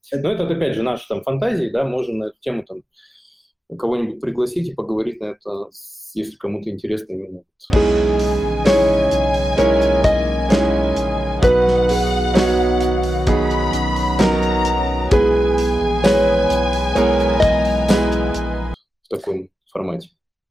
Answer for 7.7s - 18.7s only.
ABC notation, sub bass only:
X:1
M:4/4
L:1/16
Q:1/4=65
K:C#dor
V:1 name="Sub bass" clef=bass
B,,,3 A,,,3 B,,,2 B,,,6 A,,,2 | B,,,8- B,,,2 B,,,6 | B,,,3 A,,,3 B,,,2 B,,,6 A,,,2 |]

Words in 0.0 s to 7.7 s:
Это... Но это опять же наши там фантазии, да, можем на эту тему там кого-нибудь пригласить и поговорить на это, если кому-то интересно именно